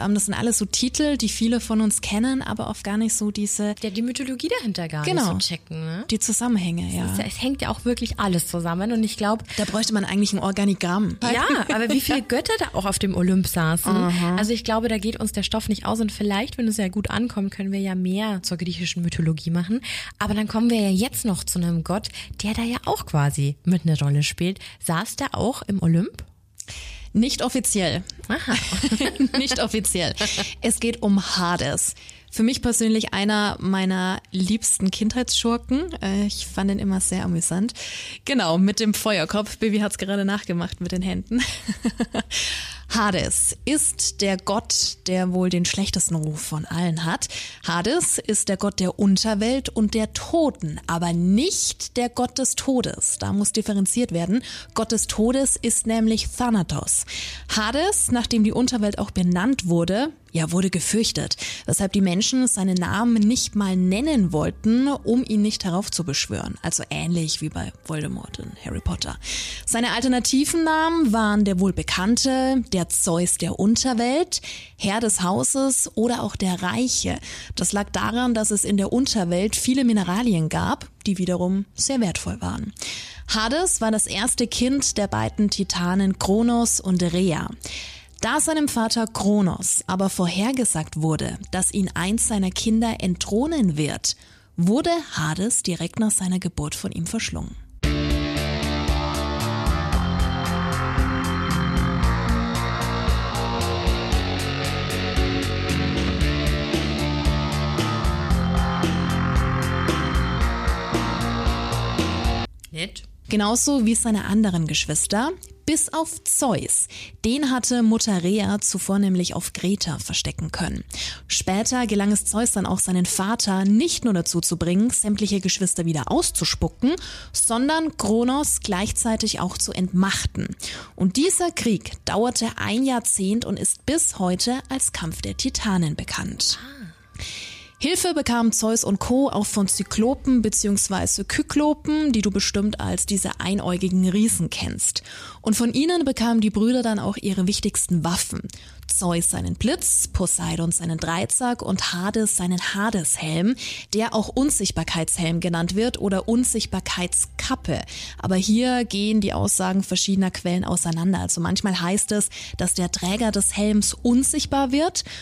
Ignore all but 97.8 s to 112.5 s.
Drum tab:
HH |x-x-x-x-x-x-x-x-|x-x-x-x-x-x-x-x-|x-x-x-x-x-x-x-x-|x-x-x-x-x-x-x---|
SD |----------------|----------------|----------------|--------------o-|
FT |----------------|----------------|----------------|---------------o|
BD |o-o-----o-----o-|o-o-----o-----o-|o-o-----o-----o-|o-------o-------|

HH |x-x-x-x-x-x-x-x-|x-x-x-x-x-x-x-x-|x-x-x-x-x-x-x-x-|
SD |----o-------o---|----o-------o---|----o-------o---|
FT |----------------|----------------|----------------|
BD |o-o-----o-----o-|o-o-----o-----o-|o-o-----o-----o-|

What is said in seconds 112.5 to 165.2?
Nett. Genauso wie seine anderen Geschwister. bis auf Zeus. Den hatte Mutter Rea zuvor nämlich auf Greta verstecken können. Später gelang es Zeus dann auch seinen Vater nicht nur dazu zu bringen, sämtliche Geschwister wieder auszuspucken, sondern Kronos gleichzeitig auch zu entmachten. Und dieser Krieg dauerte ein Jahrzehnt und ist bis heute als Kampf der Titanen bekannt. Hilfe bekamen Zeus und Co. auch von Zyklopen bzw. Kyklopen, die du bestimmt als diese einäugigen Riesen kennst. Und von ihnen bekamen die Brüder dann auch ihre wichtigsten Waffen. Zeus seinen Blitz, Poseidon seinen Dreizack und Hades seinen Hadeshelm, der auch Unsichtbarkeitshelm genannt wird oder Unsichtbarkeitskappe. Aber hier gehen die Aussagen verschiedener Quellen auseinander. Also manchmal heißt es, dass der Träger des Helms unsichtbar wird,